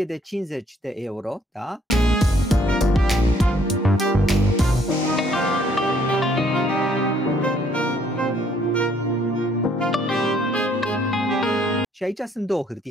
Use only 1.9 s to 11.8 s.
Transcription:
1.90 2.13 A#1 medium
1.90 2.49 G#3 medium
1.90 2.34 G#3 medium
1.90 2.47 A#3 medium
1.90 2.49 C4 loud
1.90 2.33 G#4 medium
1.90 clap loud
1.90 closed hi-hat loud
1.90 tambourine medium
2.21 2.43 F#1 medium
2.21 kick loud
2.21 open hi-hat medium
2.21 tambourine soft
2.51 2.72 G1 loud
2.51 2.74 F3 medium
2.51 2.74 G3 medium
2.51 4.86 G3 medium
2.51 2.74 A#3 medium
2.51 4.86 D4 medium
2.51 2.74 D4 medium
2.51 4.86 F4 medium
2.51 2.74 F4 medium
2.51 4.86 A#4 medium
2.51 kick loud
2.51 closed hi-hat loud
2.51 tambourine medium
2.66 2.78 A#3 medium
2.66 2.77 A#4 medium
2.81 3.02 G1 loud
2.81 3.72 F3 medium
2.81 3.72 G3 medium
2.81 3.72 A#3 medium
2.81 3.72 D4 medium
2.81 3.72 F4 medium
2.81 closed hi-hat medium
2.81 tambourine medium
2.96 3.19 G3 medium
2.96 3.19 G4 medium
2.96 kick loud
3.10 3.32 A#1 loud
3.10 clap loud
3.10 closed hi-hat loud
3.10 tambourine medium
3.40 3.61 G1 loud
3.40 3.52 F3 medium
3.40 3.52 F4 medium
3.40 kick medium
3.40 closed hi-hat medium
3.70 3.76 G2 soft
3.70 closed hi-hat loud
3.85 3.95 G2 loud
3.99 4.11 G3 medium
3.99 4.11 G4 medium
3.99 closed hi-hat medium
3.99 tambourine medium
4.14 4.25 G1 medium
4.29 4.51 G1 medium
4.29 clap loud
4.29 closed hi-hat loud
4.29 tambourine medium
4.59 4.80 B1 loud
4.59 4.71 F3 medium
4.59 4.70 F4 medium
4.59 kick medium
4.59 open hi-hat medium
4.59 tambourine medium
4.88 7.24 C3 medium
4.88 6.34 D#3 medium
4.88 6.34 G3 medium
4.88 6.34 C4 medium
4.88 7.24 C4 medium
4.88 6.35 D#4 medium
4.88 7.24 D#4 medium
4.88 7.24 G4 medium
4.88 downlifter medium
5.03 5.15 D#4 medium
5.03 5.15 D#5 medium
5.19 5.32 D#4 medium
5.33 5.57 F3 medium
5.33 5.56 F4 medium
5.33 5.75 G4 medium
5.77 5.90 G3 medium
5.77 6.19 G4 loud
5.77 5.89 G4 medium
6.08 6.20 G3 medium
6.08 6.19 G4 medium
6.22 6.38 F4 medium
6.37 7.26 D#3 soft
6.37 7.26 G3 soft
6.37 7.27 C4 soft
6.37 6.93 D#4 medium
6.37 7.27 D#4 medium
6.52 6.64 F3 medium
6.52 6.64 F4 medium
6.67 7.09 G3 medium
6.67 7.09 G4 medium
7.26 9.62 A#2 medium
7.26 9.60 D3 medium
7.26 9.60 F3 medium
7.26 9.60 A#3 medium
7.26 11.85 A#3 medium
7.26 9.60 D4 medium
7.26 9.62 D4 medium
7.26 9.62 F4 medium
7.41 7.53 C4 medium
7.41 7.53 C5 medium
7.71 7.94 A#3 medium
7.71 7.94 A#4 medium
8.16 8.28 C4 soft
8.16 8.27 C5 medium
8.75 8.87 A#3 medium
8.75 8.86 A#4 medium
9.64 11.85 G#2 medium
9.64 11.85 D#3 medium
9.64 11.85 G#3 medium
9.64 11.85 A#3 medium
9.64 11.85 C4 medium
9.79 9.91 F3 medium
9.79 9.90 F4 medium
9.94 10.08 D5 loud
10.09 10.32 G3 medium
10.09 10.32 G4 medium
10.09 10.79 C5 medium
10.53 10.65 G#3 medium
10.53 10.65 G#4 medium
10.83 10.95 G#3 medium
10.83 10.94 G#4 medium
10.83 11.11 C5 medium
11.13 11.40 G#4 medium
11.27 11.39 G3 medium
11.27 11.39 G4 medium
11.43 11.85 G#3 medium
11.43 11.84 G#4 medium
11.43 11.84 A#4 medium

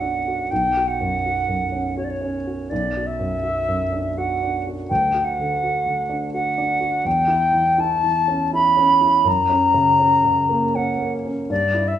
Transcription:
0.00 0.47 B1 soft
0.00 0.53 F#2 soft
0.00 0.02 D4 soft
0.00 0.41 D4 soft
0.00 0.28 F#4 soft
0.00 0.53 F#5 soft
0.28 0.52 F#4 soft
0.51 2.67 B1 soft
0.51 0.89 G5 soft
0.77 1.15 F#4 soft
0.88 1.97 F#5 medium
1.00 1.38 F#2 soft
1.26 1.63 F#4 soft
1.48 1.87 F#2 soft
1.72 2.11 C#4 soft
1.97 2.36 F#4 soft
1.97 2.06 C#5 soft
2.04 2.12 D5 soft
2.10 2.71 C#5 soft
2.22 2.61 C#4 soft
2.47 2.71 F#4 soft
2.70 4.87 B1 soft
2.70 3.08 D5 soft
2.97 3.34 F#4 soft
3.07 4.19 E5 medium
3.19 3.58 F#2 soft
3.43 3.82 F#4 soft
3.68 4.07 F#2 soft
3.92 4.32 D4 soft
4.18 4.57 F#4 soft
4.18 4.65 F#5 soft
4.43 4.81 D4 soft
4.67 4.90 F#4 soft
4.90 7.02 D2 soft
4.90 5.26 G5 medium
5.14 5.52 F#4 soft
5.24 6.32 F#5 medium
5.39 5.77 D3 soft
5.63 6.01 F#4 soft
5.86 6.24 D3 soft
6.09 6.48 D4 soft
6.33 6.72 F#4 soft
6.33 7.08 F#5 medium
6.58 6.96 D4 soft
6.80 7.05 F#4 soft
7.05 9.22 E2 soft
7.05 7.82 G5 medium
7.28 7.68 E4 soft
7.52 7.93 E3 soft
7.78 8.18 E4 soft
7.78 8.54 A5 medium
8.03 8.43 E3 soft
8.28 8.68 C#4 soft
8.53 8.92 E4 soft
8.53 9.29 B5 medium
8.77 9.16 C#4 soft
9.01 9.26 E4 soft
9.25 11.45 F#2 soft
9.25 10.77 A#5 medium
9.50 9.90 C#4 soft
9.74 10.15 C#3 soft
9.99 10.40 C#4 soft
10.24 10.64 C#3 soft
10.49 10.89 A#3 soft
10.75 11.15 C#4 soft
10.75 11.13 F#5 medium
10.98 11.39 A#3 soft
11.25 11.50 C#4 soft
11.50 11.99 G2 soft
11.50 11.89 D5 medium
11.74 11.99 E4 soft
11.88 11.99 E5 medium

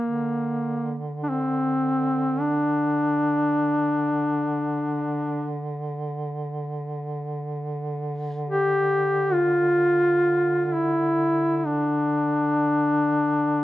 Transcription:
0.00 13.63 D3 soft
0.00 0.98 A#3 medium
1.23 1.30 D4 soft
1.29 2.42 C4 medium
2.41 5.56 D4 medium
8.49 9.35 G4 medium
9.33 10.65 F4 medium
10.65 10.75 F4 soft
10.74 11.57 E4 medium
11.57 11.67 E4 soft
11.66 13.63 D4 medium

